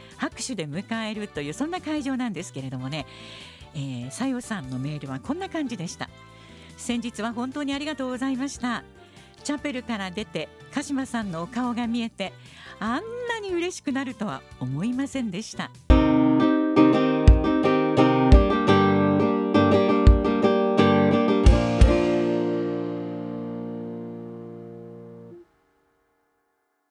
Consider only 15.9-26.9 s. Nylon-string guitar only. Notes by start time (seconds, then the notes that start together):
Already playing: C3
15.90 D#3 C4 D#4 G4
16.40 C4 D#4 G4
16.76 C3 D#3 C4 D#4 G4
16.93 D#3 C4 D#4 G4
17.44 C4 D#4 G4
17.63 D#3 C4 D#4 G4
17.97 C3 D#3 C4 D#4 G4
18.32 G3 A#3 D4 G4
18.50 G3 A#3 D4 G4
18.67 G2 D3 G3 A#3 D4 G4
19.20 G3 A#3 D4 G4
19.54 G2 D3 G3 A#3 D4 G4
19.71 G3 A#3 D4 G4
19.89 G3 A#3 D4 G4
20.24 G3 A#3 D4 G4
20.42 G3 A#3 D4 G4
20.77 G2 D3 G3 A#3 D4 G4
21.11 G3 A#3 D4 G4
21.28 G3 A#3 D4 G4
21.43 A#2 F3
21.50 A#3 D4
21.55 F4
21.79 A#2 F3
21.85 A#3 D4
21.90 F4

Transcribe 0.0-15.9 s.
拍手で迎えるというそんな会場なんですけれどもね。えー、さよさんのメールはこんな感じでした。先日は本当にありがとうございました。チャペルから出て鹿島さんのお顔が見えてあんなに嬉しくなるとは思いませんでした。